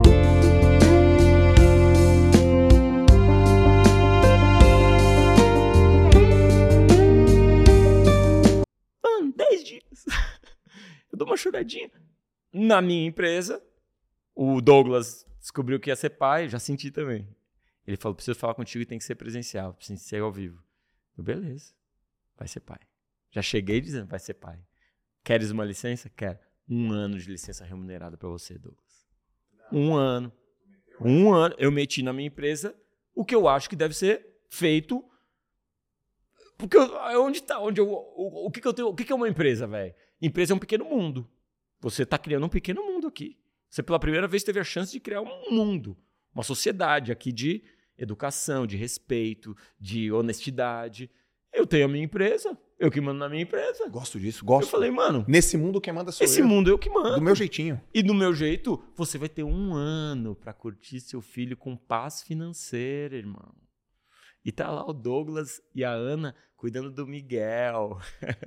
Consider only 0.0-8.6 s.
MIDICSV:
0, 0, Header, 1, 6, 480
1, 0, Start_track
1, 0, Tempo, 759494
1, 27, Time_signature, 4, 2, 24, 8
1, 3867, Tempo, 772201
1, 5436, End_track
2, 0, Start_track
2, 0, Title_t, "Nylon-string guitar"
2, 0, Program_c, 0, 24
2, 38, Note_on_c, 0, 69, 101
2, 519, Note_on_c, 0, 65, 74
2, 529, Note_off_c, 0, 69, 0
2, 969, Note_off_c, 0, 65, 0
2, 1003, Note_on_c, 0, 65, 78
2, 1689, Note_off_c, 0, 65, 0
2, 2675, Note_on_c, 0, 72, 87
2, 2739, Note_off_c, 0, 72, 0
2, 2913, Note_on_c, 0, 72, 89
2, 3396, Note_off_c, 0, 72, 0
2, 3398, Note_on_c, 0, 70, 92
2, 3881, Note_off_c, 0, 70, 0
2, 3884, Note_on_c, 0, 69, 83
2, 4355, Note_on_c, 0, 67, 76
2, 4368, Note_off_c, 0, 69, 0
2, 4825, Note_off_c, 0, 67, 0
2, 4832, Note_on_c, 0, 67, 82
2, 5076, Note_off_c, 0, 67, 0
2, 5079, Note_on_c, 0, 74, 93
2, 5436, Note_off_c, 0, 74, 0
2, 5436, End_track
3, 0, Start_track
3, 0, Title_t, "Cello section"
3, 0, Program_c, 1, 48
3, 28, Note_on_c, 1, 62, 112
3, 1467, Note_off_c, 1, 62, 0
3, 1474, Note_on_c, 1, 60, 98
3, 1950, Note_off_c, 1, 60, 0
3, 1956, Note_on_c, 1, 65, 125
3, 3848, Note_off_c, 1, 65, 0
3, 3867, Note_on_c, 1, 62, 96
3, 4343, Note_on_c, 1, 63, 96
3, 4346, Note_off_c, 1, 62, 0
3, 5436, Note_off_c, 1, 63, 0
3, 5436, End_track
4, 0, Start_track
4, 0, Title_t, "Grand piano"
4, 0, Program_c, 2, 0
4, 0, Control_c, 2, 64, 127
4, 29, Note_on_c, 2, 53, 70
4, 36, Control_c, 2, 64, 0
4, 137, Control_c, 2, 64, 127
4, 152, Note_on_c, 2, 60, 55
4, 262, Note_off_c, 2, 53, 0
4, 271, Note_on_c, 2, 53, 56
4, 382, Note_off_c, 2, 60, 0
4, 391, Note_on_c, 2, 60, 55
4, 503, Note_off_c, 2, 53, 0
4, 512, Note_on_c, 2, 53, 59
4, 620, Note_off_c, 2, 60, 0
4, 629, Note_on_c, 2, 60, 54
4, 738, Note_off_c, 2, 53, 0
4, 747, Note_on_c, 2, 53, 53
4, 861, Note_off_c, 2, 60, 0
4, 870, Note_on_c, 2, 60, 54
4, 981, Note_off_c, 2, 53, 0
4, 990, Note_on_c, 2, 53, 68
4, 1098, Note_off_c, 2, 60, 0
4, 1107, Note_on_c, 2, 60, 51
4, 1224, Note_off_c, 2, 53, 0
4, 1233, Note_on_c, 2, 53, 54
4, 1343, Note_off_c, 2, 60, 0
4, 1353, Note_on_c, 2, 60, 54
4, 1467, Note_off_c, 2, 53, 0
4, 1477, Note_on_c, 2, 53, 57
4, 1583, Note_off_c, 2, 60, 0
4, 1592, Note_on_c, 2, 60, 57
4, 1697, Note_off_c, 2, 53, 0
4, 1707, Note_on_c, 2, 53, 54
4, 1821, Note_off_c, 2, 60, 0
4, 1831, Note_on_c, 2, 60, 64
4, 1939, Note_off_c, 2, 53, 0
4, 1945, Note_off_c, 2, 60, 0
4, 1948, Note_on_c, 2, 55, 71
4, 1954, Control_c, 2, 64, 0
4, 2053, Control_c, 2, 64, 127
4, 2071, Note_on_c, 2, 62, 56
4, 2178, Note_off_c, 2, 55, 0
4, 2187, Note_on_c, 2, 55, 58
4, 2296, Note_off_c, 2, 62, 0
4, 2306, Note_on_c, 2, 62, 61
4, 2415, Note_off_c, 2, 55, 0
4, 2425, Note_on_c, 2, 55, 59
4, 2535, Note_off_c, 2, 62, 0
4, 2544, Note_on_c, 2, 62, 52
4, 2662, Note_off_c, 2, 55, 0
4, 2671, Note_on_c, 2, 55, 57
4, 2781, Note_off_c, 2, 62, 0
4, 2791, Note_on_c, 2, 62, 60
4, 2896, Note_off_c, 2, 55, 0
4, 2905, Note_on_c, 2, 55, 66
4, 3019, Note_off_c, 2, 62, 0
4, 3029, Note_on_c, 2, 62, 52
4, 3136, Note_off_c, 2, 55, 0
4, 3146, Note_on_c, 2, 55, 59
4, 3257, Note_off_c, 2, 62, 0
4, 3266, Note_on_c, 2, 62, 54
4, 3378, Note_off_c, 2, 55, 0
4, 3388, Note_on_c, 2, 55, 61
4, 3497, Note_off_c, 2, 62, 0
4, 3507, Note_on_c, 2, 62, 62
4, 3614, Note_off_c, 2, 55, 0
4, 3624, Note_on_c, 2, 55, 55
4, 3738, Note_off_c, 2, 62, 0
4, 3748, Note_on_c, 2, 62, 53
4, 3853, Note_off_c, 2, 55, 0
4, 3863, Note_on_c, 2, 55, 60
4, 3865, Note_off_c, 2, 62, 0
4, 3877, Control_c, 2, 64, 0
4, 3970, Control_c, 2, 64, 127
4, 3984, Note_on_c, 2, 74, 54
4, 4091, Note_off_c, 2, 55, 0
4, 4101, Note_on_c, 2, 55, 58
4, 4224, Note_on_c, 2, 63, 54
4, 4332, Note_off_c, 2, 55, 0
4, 4341, Note_on_c, 2, 55, 51
4, 4463, Note_on_c, 2, 58, 46
4, 4574, Note_off_c, 2, 55, 0
4, 4583, Note_on_c, 2, 55, 52
4, 4810, Note_off_c, 2, 55, 0
4, 4819, Note_on_c, 2, 55, 56
4, 4918, Note_off_c, 2, 74, 0
4, 4943, Note_on_c, 2, 74, 48
4, 5051, Note_off_c, 2, 55, 0
4, 5061, Note_on_c, 2, 55, 53
4, 5159, Note_off_c, 2, 63, 0
4, 5183, Note_on_c, 2, 63, 49
4, 5293, Note_off_c, 2, 55, 0
4, 5303, Note_on_c, 2, 55, 57
4, 5401, Note_off_c, 2, 58, 0
4, 5436, Note_off_c, 2, 55, 0
4, 5436, Note_off_c, 2, 63, 0
4, 5436, Note_off_c, 2, 74, 0
4, 5436, End_track
5, 0, Start_track
5, 0, Title_t, "Fingered electric bass"
5, 0, Program_c, 3, 33
5, 30, Note_on_c, 3, 29, 104
5, 365, Note_off_c, 3, 29, 0
5, 391, Note_on_c, 3, 29, 100
5, 726, Note_off_c, 3, 29, 0
5, 755, Note_on_c, 3, 29, 92
5, 975, Note_off_c, 3, 29, 0
5, 991, Note_on_c, 3, 29, 99
5, 1683, Note_off_c, 3, 29, 0
5, 1948, Note_on_c, 3, 31, 107
5, 2282, Note_off_c, 3, 31, 0
5, 2310, Note_on_c, 3, 31, 104
5, 2644, Note_off_c, 3, 31, 0
5, 2672, Note_on_c, 3, 31, 100
5, 2893, Note_off_c, 3, 31, 0
5, 2913, Note_on_c, 3, 31, 95
5, 3605, Note_off_c, 3, 31, 0
5, 3632, Note_on_c, 3, 29, 83
5, 3854, Note_off_c, 3, 29, 0
5, 3870, Note_on_c, 3, 31, 100
5, 4202, Note_off_c, 3, 31, 0
5, 4229, Note_on_c, 3, 31, 90
5, 4562, Note_off_c, 3, 31, 0
5, 4586, Note_on_c, 3, 31, 88
5, 4808, Note_off_c, 3, 31, 0
5, 4828, Note_on_c, 3, 31, 80
5, 5436, Note_off_c, 3, 31, 0
5, 5436, End_track
6, 0, Start_track
6, 0, Title_t, "Drums"
6, 27, Note_on_c, 9, 46, 78
6, 28, Note_on_c, 9, 36, 118
6, 28, Note_on_c, 9, 44, 61
6, 90, Note_off_c, 9, 46, 0
6, 91, Note_off_c, 9, 36, 0
6, 91, Note_off_c, 9, 44, 0
6, 148, Note_on_c, 9, 46, 52
6, 211, Note_off_c, 9, 46, 0
6, 266, Note_on_c, 9, 46, 71
6, 267, Note_on_c, 9, 54, 47
6, 269, Note_on_c, 9, 44, 58
6, 329, Note_off_c, 9, 46, 0
6, 330, Note_off_c, 9, 54, 0
6, 333, Note_off_c, 9, 44, 0
6, 391, Note_on_c, 9, 44, 61
6, 454, Note_off_c, 9, 44, 0
6, 507, Note_on_c, 9, 54, 77
6, 509, Note_on_c, 9, 46, 88
6, 510, Note_on_c, 9, 44, 56
6, 518, Note_on_c, 9, 38, 98
6, 570, Note_off_c, 9, 54, 0
6, 573, Note_off_c, 9, 44, 0
6, 573, Note_off_c, 9, 46, 0
6, 581, Note_off_c, 9, 38, 0
6, 750, Note_on_c, 9, 46, 71
6, 752, Note_on_c, 9, 44, 59
6, 758, Note_on_c, 9, 54, 48
6, 813, Note_off_c, 9, 46, 0
6, 815, Note_off_c, 9, 44, 0
6, 821, Note_off_c, 9, 54, 0
6, 990, Note_on_c, 9, 44, 65
6, 991, Note_on_c, 9, 36, 92
6, 991, Note_on_c, 9, 46, 84
6, 992, Note_on_c, 9, 54, 42
6, 1054, Note_off_c, 9, 36, 0
6, 1054, Note_off_c, 9, 44, 0
6, 1055, Note_off_c, 9, 46, 0
6, 1056, Note_off_c, 9, 54, 0
6, 1229, Note_on_c, 9, 44, 63
6, 1230, Note_on_c, 9, 46, 70
6, 1230, Note_on_c, 9, 54, 47
6, 1292, Note_off_c, 9, 44, 0
6, 1293, Note_off_c, 9, 46, 0
6, 1293, Note_off_c, 9, 54, 0
6, 1469, Note_on_c, 9, 44, 53
6, 1469, Note_on_c, 9, 46, 89
6, 1471, Note_on_c, 9, 54, 74
6, 1481, Note_on_c, 9, 38, 102
6, 1532, Note_off_c, 9, 46, 0
6, 1533, Note_off_c, 9, 44, 0
6, 1534, Note_off_c, 9, 54, 0
6, 1544, Note_off_c, 9, 38, 0
6, 1705, Note_on_c, 9, 54, 30
6, 1708, Note_on_c, 9, 36, 85
6, 1708, Note_on_c, 9, 46, 62
6, 1710, Note_on_c, 9, 44, 57
6, 1769, Note_off_c, 9, 54, 0
6, 1771, Note_off_c, 9, 36, 0
6, 1772, Note_off_c, 9, 46, 0
6, 1773, Note_off_c, 9, 44, 0
6, 1944, Note_on_c, 9, 54, 29
6, 1948, Note_on_c, 9, 36, 117
6, 1948, Note_on_c, 9, 44, 65
6, 1948, Note_on_c, 9, 46, 85
6, 2007, Note_off_c, 9, 54, 0
6, 2011, Note_off_c, 9, 36, 0
6, 2011, Note_off_c, 9, 46, 0
6, 2012, Note_off_c, 9, 44, 0
6, 2186, Note_on_c, 9, 46, 68
6, 2189, Note_on_c, 9, 44, 64
6, 2189, Note_on_c, 9, 54, 49
6, 2249, Note_off_c, 9, 46, 0
6, 2252, Note_off_c, 9, 54, 0
6, 2253, Note_off_c, 9, 44, 0
6, 2428, Note_on_c, 9, 54, 82
6, 2429, Note_on_c, 9, 44, 61
6, 2429, Note_on_c, 9, 46, 93
6, 2437, Note_on_c, 9, 38, 100
6, 2491, Note_off_c, 9, 54, 0
6, 2492, Note_off_c, 9, 46, 0
6, 2493, Note_off_c, 9, 44, 0
6, 2501, Note_off_c, 9, 38, 0
6, 2670, Note_on_c, 9, 46, 78
6, 2672, Note_on_c, 9, 44, 65
6, 2678, Note_on_c, 9, 54, 51
6, 2733, Note_off_c, 9, 46, 0
6, 2735, Note_off_c, 9, 44, 0
6, 2741, Note_off_c, 9, 54, 0
6, 2910, Note_on_c, 9, 54, 44
6, 2911, Note_on_c, 9, 36, 102
6, 2911, Note_on_c, 9, 44, 66
6, 2912, Note_on_c, 9, 46, 90
6, 2973, Note_off_c, 9, 54, 0
6, 2974, Note_off_c, 9, 36, 0
6, 2974, Note_off_c, 9, 44, 0
6, 2975, Note_off_c, 9, 46, 0
6, 3150, Note_on_c, 9, 54, 52
6, 3152, Note_on_c, 9, 44, 61
6, 3153, Note_on_c, 9, 46, 67
6, 3213, Note_off_c, 9, 54, 0
6, 3215, Note_off_c, 9, 44, 0
6, 3217, Note_off_c, 9, 46, 0
6, 3266, Note_on_c, 9, 46, 55
6, 3329, Note_off_c, 9, 46, 0
6, 3386, Note_on_c, 9, 46, 76
6, 3387, Note_on_c, 9, 44, 56
6, 3394, Note_on_c, 9, 54, 67
6, 3398, Note_on_c, 9, 38, 102
6, 3450, Note_off_c, 9, 44, 0
6, 3450, Note_off_c, 9, 46, 0
6, 3457, Note_off_c, 9, 54, 0
6, 3461, Note_off_c, 9, 38, 0
6, 3507, Note_on_c, 9, 44, 57
6, 3571, Note_off_c, 9, 44, 0
6, 3626, Note_on_c, 9, 46, 57
6, 3627, Note_on_c, 9, 44, 65
6, 3627, Note_on_c, 9, 54, 29
6, 3689, Note_off_c, 9, 46, 0
6, 3690, Note_off_c, 9, 44, 0
6, 3690, Note_off_c, 9, 54, 0
6, 3867, Note_on_c, 9, 46, 82
6, 3868, Note_on_c, 9, 44, 67
6, 3869, Note_on_c, 9, 36, 106
6, 3930, Note_off_c, 9, 44, 0
6, 3930, Note_off_c, 9, 46, 0
6, 3931, Note_off_c, 9, 36, 0
6, 3988, Note_on_c, 9, 46, 57
6, 4050, Note_off_c, 9, 46, 0
6, 4103, Note_on_c, 9, 46, 74
6, 4106, Note_on_c, 9, 44, 61
6, 4107, Note_on_c, 9, 54, 51
6, 4165, Note_off_c, 9, 46, 0
6, 4169, Note_off_c, 9, 44, 0
6, 4169, Note_off_c, 9, 54, 0
6, 4227, Note_on_c, 9, 44, 60
6, 4290, Note_off_c, 9, 44, 0
6, 4345, Note_on_c, 9, 46, 91
6, 4346, Note_on_c, 9, 44, 57
6, 4346, Note_on_c, 9, 54, 74
6, 4354, Note_on_c, 9, 38, 98
6, 4407, Note_off_c, 9, 46, 0
6, 4408, Note_off_c, 9, 44, 0
6, 4408, Note_off_c, 9, 54, 0
6, 4416, Note_off_c, 9, 38, 0
6, 4584, Note_on_c, 9, 46, 74
6, 4586, Note_on_c, 9, 44, 60
6, 4592, Note_on_c, 9, 54, 47
6, 4646, Note_off_c, 9, 46, 0
6, 4648, Note_off_c, 9, 44, 0
6, 4654, Note_off_c, 9, 54, 0
6, 4824, Note_on_c, 9, 44, 65
6, 4825, Note_on_c, 9, 46, 90
6, 4826, Note_on_c, 9, 36, 97
6, 4826, Note_on_c, 9, 54, 43
6, 4886, Note_off_c, 9, 44, 0
6, 4887, Note_off_c, 9, 46, 0
6, 4888, Note_off_c, 9, 36, 0
6, 4888, Note_off_c, 9, 54, 0
6, 5064, Note_on_c, 9, 54, 47
6, 5066, Note_on_c, 9, 44, 60
6, 5067, Note_on_c, 9, 46, 65
6, 5126, Note_off_c, 9, 54, 0
6, 5128, Note_off_c, 9, 44, 0
6, 5129, Note_off_c, 9, 46, 0
6, 5182, Note_on_c, 9, 46, 51
6, 5244, Note_off_c, 9, 46, 0
6, 5306, Note_on_c, 9, 46, 79
6, 5307, Note_on_c, 9, 44, 59
6, 5308, Note_on_c, 9, 54, 72
6, 5318, Note_on_c, 9, 38, 100
6, 5368, Note_off_c, 9, 46, 0
6, 5369, Note_off_c, 9, 44, 0
6, 5370, Note_off_c, 9, 54, 0
6, 5380, Note_off_c, 9, 38, 0
6, 5436, End_track
0, 0, End_of_file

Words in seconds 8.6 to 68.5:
mano, 10 dias. Eu dou uma choradinha. Na minha empresa, o Douglas descobriu que ia ser pai, já senti também. Ele falou: preciso falar contigo e tem que ser presencial, precisa ser ao vivo. Eu, beleza, vai ser pai. Já cheguei dizendo: vai ser pai. Queres uma licença? Quero. Um ano de licença remunerada para você, Douglas. Um ano. Um ano. Eu meti na minha empresa o que eu acho que deve ser feito. Porque eu, onde está? Onde eu, o, o, que, que eu tenho? O que, que é uma empresa, velho? Empresa é um pequeno mundo. Você está criando um pequeno mundo aqui. Você, pela primeira vez, teve a chance de criar um mundo, uma sociedade aqui de educação, de respeito, de honestidade. Eu tenho a minha empresa, eu que mando na minha empresa. Gosto disso, gosto. Eu falei, mano. Nesse mundo quem manda sou esse eu. Esse mundo eu que mando. Do meu jeitinho. E do meu jeito, você vai ter um ano para curtir seu filho com paz financeira, irmão. E tá lá o Douglas e a Ana cuidando do Miguel.